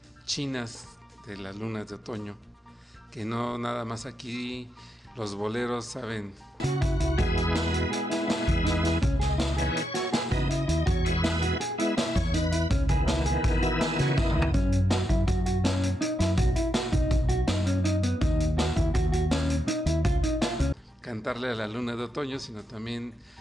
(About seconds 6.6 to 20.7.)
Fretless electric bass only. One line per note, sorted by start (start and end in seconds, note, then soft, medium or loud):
6.63 6.96 C#3 medium
7.00 7.16 C#2 medium
7.19 7.84 E2 medium
8.48 8.96 E2 medium
9.03 9.68 C#2 medium
10.32 10.64 C#3 medium
10.68 10.84 D#2 medium
10.87 11.52 E2 medium
12.16 12.64 E2 loud
12.71 13.35 C#2 medium
13.99 14.32 C#3 medium
14.36 14.52 C#2 medium
14.54 15.03 F#2 medium
15.10 15.26 F#2 medium
15.28 15.93 F#2 loud
16.20 16.36 F#2 medium
16.38 16.54 B1 medium
16.93 17.09 B1 medium
17.11 17.43 B1 loud
17.48 18.13 F#2 medium
18.22 18.70 D#2 medium
18.77 18.93 D#2 loud
18.95 19.59 D#2 loud
19.86 20.02 D#2 medium
20.05 20.21 C#2 medium
20.60 20.73 C#2 medium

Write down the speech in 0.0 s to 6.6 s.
chinas de las lunas de otoño, que no nada más aquí los boleros saben